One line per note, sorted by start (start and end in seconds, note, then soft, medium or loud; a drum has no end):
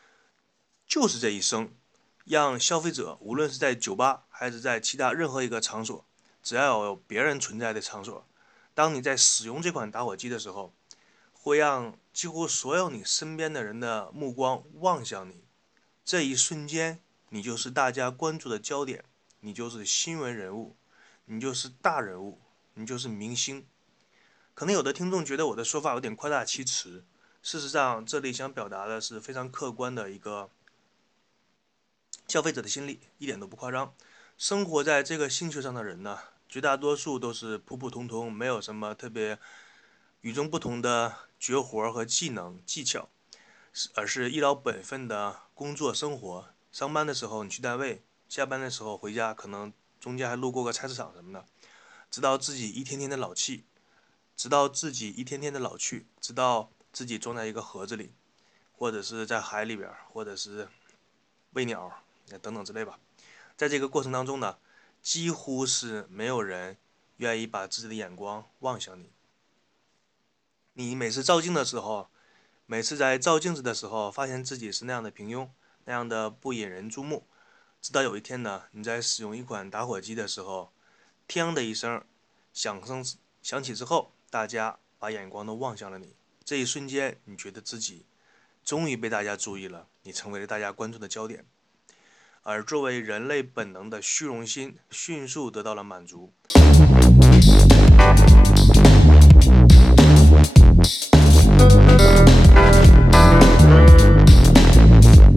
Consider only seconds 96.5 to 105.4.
96.55 96.83 D2 loud
96.55 snare loud
96.55 closed hi-hat medium
96.73 closed hi-hat medium
96.86 97.40 B1 medium
97.02 closed hi-hat medium
97.22 closed hi-hat medium
97.31 snare soft
97.42 97.85 G1 loud
97.42 tambourine medium
97.59 closed hi-hat medium
97.70 snare loud
97.70 closed hi-hat medium
97.88 98.26 G1 loud
97.88 kick loud
97.99 98.11 D4 medium
97.99 98.11 F#4 medium
97.99 98.11 G4 medium
97.99 98.11 B4 loud
97.99 snare soft
98.17 closed hi-hat medium
98.28 98.71 G1 loud
98.28 kick loud
98.28 closed hi-hat medium
98.45 closed hi-hat medium
98.57 tambourine medium
98.73 98.99 G1 loud
98.73 closed hi-hat medium
98.85 snare loud
98.85 closed hi-hat medium
99.02 99.40 D2 loud
99.22 closed hi-hat medium
99.30 kick loud
99.42 99.97 B1 loud
99.42 closed hi-hat medium
99.70 kick loud
99.70 snare soft
99.70 tambourine medium
99.98 100.42 D2 loud
99.98 snare loud
99.98 closed hi-hat medium
100.16 closed hi-hat medium
100.18 closed hi-hat soft
100.22 closed hi-hat soft
100.24 closed hi-hat soft
100.26 closed hi-hat soft
100.44 closed hi-hat medium
100.56 100.83 E1 loud
100.56 kick loud
100.56 closed hi-hat medium
100.84 tambourine medium
101.02 closed hi-hat medium
101.13 101.40 D2 loud
101.13 snare loud
101.13 closed hi-hat soft
101.17 closed hi-hat soft
101.22 closed hi-hat soft
101.26 closed hi-hat soft
101.30 closed hi-hat soft
101.33 closed hi-hat medium
101.36 closed hi-hat medium
101.38 closed hi-hat medium
101.41 101.97 G1 medium
101.41 closed hi-hat medium
101.59 101.66 B3 medium
101.59 closed hi-hat medium
101.70 101.81 B3 medium
101.70 closed hi-hat medium
101.87 101.97 B3 medium
101.87 snare soft
101.99 102.42 E1 loud
101.99 102.24 G3 medium
101.99 tambourine medium
102.16 closed hi-hat medium
102.27 snare loud
102.27 closed hi-hat medium
102.44 102.83 E1 medium
102.44 kick loud
102.44 closed hi-hat medium
102.55 102.81 G3 medium
102.55 102.69 D4 medium
102.55 102.68 E4 medium
102.55 102.68 G4 medium
102.55 102.69 B4 loud
102.55 snare soft
102.61 snare soft
102.65 snare soft
102.73 snare soft
102.73 closed hi-hat medium
102.75 snare soft
102.81 kick loud
102.81 snare soft
102.81 closed hi-hat medium
102.85 103.28 E1 loud
103.13 105.12 D4 medium
103.13 105.12 E4 medium
103.13 105.12 G4 medium
103.13 105.12 B4 medium
103.13 tambourine medium
103.30 103.56 E1 loud
103.30 103.53 E3 loud
103.41 snare loud
103.41 closed hi-hat medium
103.59 103.97 D2 loud
103.59 closed hi-hat medium
103.70 104.16 E3 loud
103.88 kick loud
103.88 closed hi-hat medium
103.98 104.26 G1 loud
103.98 closed hi-hat medium
104.27 104.71 E1 loud
104.27 kick loud
104.27 snare soft
104.27 tambourine medium
104.44 closed hi-hat medium
104.55 snare loud
104.55 closed hi-hat medium
104.73 105.12 A1 medium
104.73 closed hi-hat soft
105.02 closed hi-hat medium
105.04 closed hi-hat soft
105.08 closed hi-hat soft
105.10 closed hi-hat soft
105.12 105.36 G1 loud
105.12 kick loud
105.12 closed hi-hat soft
105.14 closed hi-hat medium